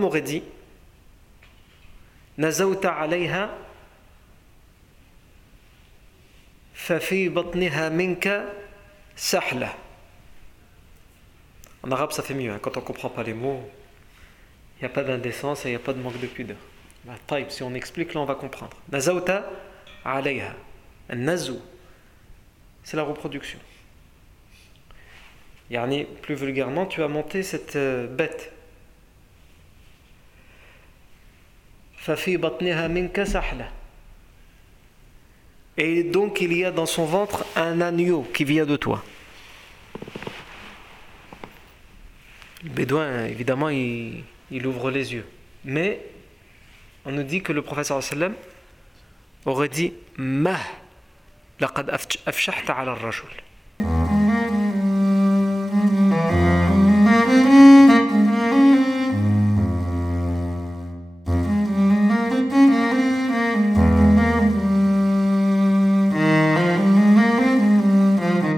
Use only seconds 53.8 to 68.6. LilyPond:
\new Staff \with { instrumentName = "Cello" } { \clef bass \time 3/4 \key f \minor \tempo 4 = 73 e,16 aes16 bes16 aes16 g4~ g16 aes16 g16 e16 | <f, f>8 g16 aes16 bes16 c'16 des'8 bes16 aes16 bes16 des'16 | c'8 aes,8 f,4. r8 | f,16 aes16 g16 aes16 bes16 c'16 des'16 bes16 c'8 bes16 aes16 |
e,16 aes16 bes16 aes16 g2 | ees8 f16 g16 aes16 bes16 c'16 aes16 g8 f16 ees16 | }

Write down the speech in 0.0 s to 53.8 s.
aurait dit Nazauta alayha fafi batniha minka sahla. En arabe, ça fait mieux. Hein. Quand on ne comprend pas les mots, il n'y a pas d'indécence et il n'y a pas de manque de pudeur. Bah, si on explique, là, on va comprendre. Nazauta alayha. Nazou, c'est la reproduction. Yani, plus vulgairement, tu as monté cette euh, bête. Et donc il y a dans son ventre un agneau qui vient de toi. Le bédouin, évidemment, il, il ouvre les yeux. Mais on nous dit que le professeur sallam aurait dit Mah, laqad afshahta ala rajul.